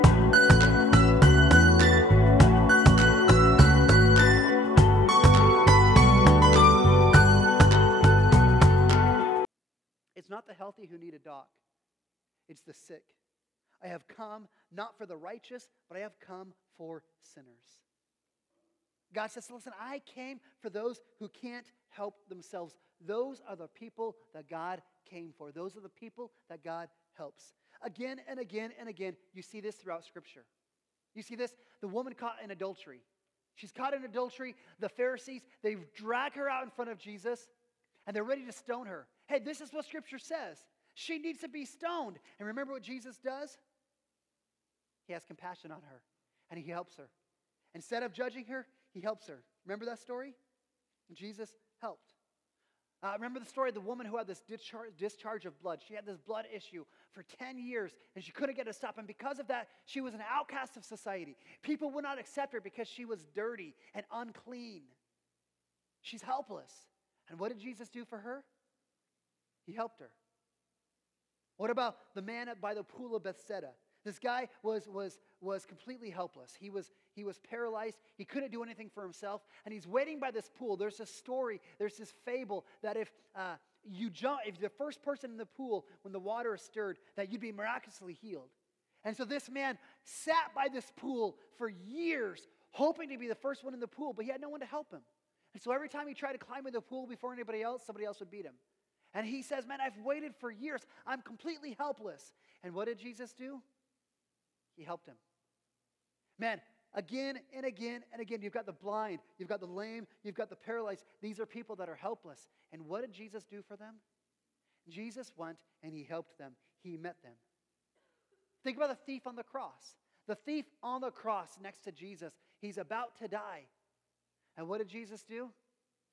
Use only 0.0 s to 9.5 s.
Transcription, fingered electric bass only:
X:1
M:4/4
L:1/16
Q:"Swing 16ths" 1/4=102
K:A
V:1 name="Fingered electric bass" clef=bass
A,,,2 z A,,,2 z A,,,2 C,,2 E,,4 G,,,2 | A,,,2 z A,,,2 z A,,,2 C,,2 G,,,4 z2 | =G,,,2 z G,,,2 z G,,,2 B,,,2 D,,4 F,,,2 | =G,,,2 z G,,,2 z G,,,2 B,,,2 F,,,4 z2 |]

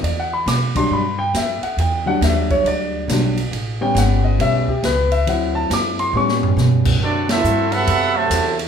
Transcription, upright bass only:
X:1
M:4/4
L:1/8
Q:"Swing" 1/4=138
K:Edor
V:1 name="Upright bass" clef=bass
E,,2 B,,2 G,,2 F,, z | E,,2 _E,,2 D,,2 B,,,2 | A,,,2 G,,,2 B,,,2 C,,2 | D,,2 F,,2 A,,2 B,,2 |
[K:D] D,2 G,,2 F,,2 E,,2 |]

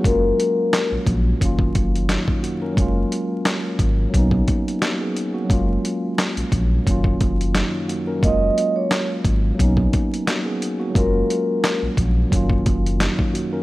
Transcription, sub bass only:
X:1
M:4/4
L:1/16
Q:"Swing 16ths" 1/4=88
K:Gb
V:1 name="Sub bass" clef=bass
G,,,2 z3 B,,, B,,,2 G,,,2 G,,,3 z3 | G,,,2 z4 A,,,2 =B,,,2 z6 | G,,,2 z3 B,,, B,,,2 G,,,2 G,,,3 z3 | G,,,2 z4 A,,,2 =B,,,2 z6 |
G,,,2 z3 B,,, B,,,2 G,,,2 G,,,3 z3 |]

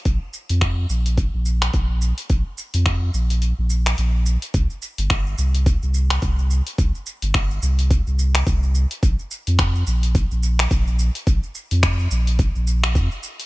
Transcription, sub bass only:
X:1
M:4/4
L:1/16
Q:"Swing 16ths" 1/4=107
K:Cphr
V:1 name="Sub bass" clef=bass
B,,, z2 F,,3 B,,,3 B,,,3 B,,,3 z | B,,, z2 F,,3 B,,,3 B,,,3 B,,,3 z | C,, z2 G,,,3 C,,3 C,,3 C,,3 z | C,, z2 G,,,3 C,,3 C,,3 C,,3 z |
B,,, z2 F,,3 B,,,3 B,,,3 B,,,3 z | B,,, z2 F,,3 B,,,3 B,,,3 F,, z3 |]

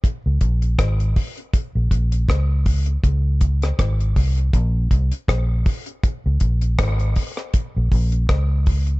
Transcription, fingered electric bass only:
X:1
M:4/4
L:1/16
Q:"Swing 16ths" 1/4=80
K:Bbm
V:1 name="Fingered electric bass" clef=bass
z D,, B,,,2 A,,,2 z3 B,,, B,,,2 D,,4 | D,,4 A,,,2 C,,2 B,,,2 C,, z B,,,2 z2 | z D,, B,,,2 A,,,2 z3 B,,, B,,,2 D,,4 |]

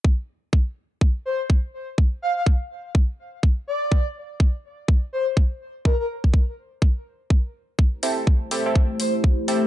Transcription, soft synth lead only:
X:1
M:4/4
L:1/16
Q:"Swing 16ths" 1/4=124
K:Aphr
V:1 name="Soft synth lead"
z8 z2 c z4 z | z2 f f z8 z2 d2- | d z8 z c z4 z | B B z12 z2 |
z8 z2 c z4 z |]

